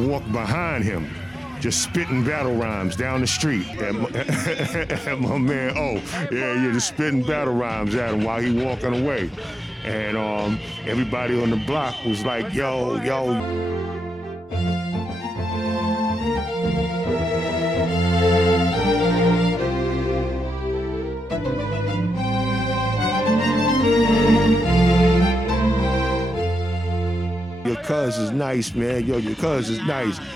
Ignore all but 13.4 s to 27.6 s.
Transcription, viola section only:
13.40 14.29 A3 medium
13.40 14.29 F4 medium
15.37 16.18 C5 medium
16.21 17.86 A#4 medium
17.89 18.74 A4 loud
18.74 19.59 A#4 loud
19.59 20.38 G4 medium
20.45 20.71 G4 medium
20.73 21.02 A4 medium
21.02 21.31 A#4 medium
21.31 22.11 B4 medium
22.16 23.79 C5 loud
23.82 24.09 A#4 loud
24.09 24.37 A4 loud
24.37 24.64 A#4 loud
24.64 25.48 A4 loud
25.49 26.36 C5 loud
26.35 27.63 A4 medium

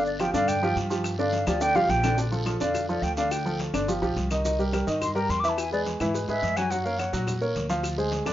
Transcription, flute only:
0.06 0.22 D5 medium
0.20 0.34 G5 loud
0.34 0.50 F5 loud
0.48 0.76 G5 loud
1.19 1.49 F5 medium
1.47 1.63 D5 loud
1.61 1.77 G5 loud
1.76 1.91 F5 loud
1.90 2.18 G5 loud
2.60 2.87 F5 medium
2.89 3.04 D5 medium
3.03 3.16 G5 loud
3.17 3.33 F5 loud
3.31 3.60 G5 medium
5.02 5.15 C6 loud
5.16 5.32 A#5 loud
5.30 5.42 C6 loud
5.40 5.51 D6 loud
5.49 5.60 A5 medium
5.59 5.72 G#5 medium
5.73 5.81 D5 medium
6.29 6.58 E5 medium
6.57 6.72 G#5 loud
6.71 6.86 F#5 medium
6.84 7.00 F5 medium
6.98 7.13 F#5 medium

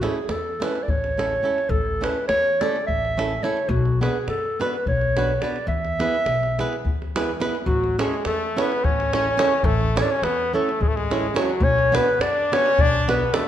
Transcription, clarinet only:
0.05 0.33 G#4 medium
0.32 0.65 A4 medium
0.64 0.85 B4 medium
0.83 0.92 D5 medium
0.90 1.71 C#5 medium
1.70 2.05 A4 loud
2.03 2.27 B4 medium
2.28 2.62 C#5 loud
2.61 2.86 D5 medium
2.87 3.45 E5 loud
3.44 3.71 C#5 medium
3.69 4.01 F#4 medium
4.02 4.26 G#4 medium
4.29 4.62 A4 medium
4.61 4.87 B4 medium
4.88 5.43 C#5 medium
5.42 5.67 D5 medium
5.68 7.11 E5 loud
7.66 7.96 F#4 medium
8.00 8.23 G#4 medium
8.26 8.61 A4 medium
8.60 8.86 B4 medium
8.85 9.67 C#5 medium
9.65 10.00 A4 medium
9.99 10.04 C#5 medium
10.03 10.12 D5 medium
10.11 10.25 C#5 medium
10.23 10.54 B4 loud
10.54 10.83 A4 loud
10.82 10.90 G#4 medium
10.89 10.98 A4 medium
10.97 11.36 G#4 medium
11.38 11.65 F#4 loud
11.64 11.95 C#5 loud
11.96 12.23 B4 loud
12.21 12.55 D5 loud
12.54 12.82 C#5 loud
12.81 13.09 D5 loud
13.09 13.35 B4 medium
13.34 13.48 A4 medium

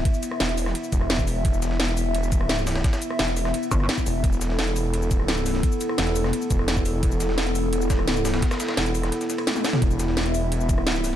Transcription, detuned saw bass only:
0.40 0.74 E1 loud
0.92 1.43 E1 loud
1.45 2.45 E1 loud
2.45 2.67 D1 loud
2.67 2.83 C1 loud
3.19 3.53 E1 loud
4.06 4.22 E1 loud
4.24 5.24 E1 loud
5.24 5.46 D1 loud
5.46 5.62 C1 loud
5.98 6.32 E1 loud
6.51 7.01 E1 loud
7.03 8.03 E1 medium
8.03 8.25 D1 medium
8.25 8.41 C1 medium
8.77 9.11 E1 loud
9.82 10.82 E1 loud
10.82 11.04 D1 loud
11.04 11.16 C1 loud

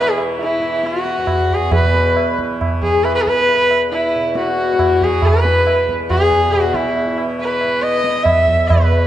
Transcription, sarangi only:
0.00 0.11 B4 medium
0.10 0.19 G#4 medium
0.41 0.88 E4 medium
0.86 1.55 F#4 medium
1.54 1.74 G#4 medium
1.74 2.35 B4 medium
2.83 3.05 G#4 medium
3.04 3.14 B4 medium
3.15 3.23 B4 medium
3.21 3.30 G#4 medium
3.28 3.81 B4 loud
3.92 4.33 E4 medium
4.37 5.05 F#4 medium
5.03 5.28 G#4 medium
5.26 5.90 B4 medium
6.10 6.53 G#4 loud
6.52 6.76 F#4 medium
6.74 7.19 E4 medium
7.41 7.84 B4 medium
7.82 8.25 D#5 medium
8.23 8.69 E5 medium
8.68 9.06 B4 medium

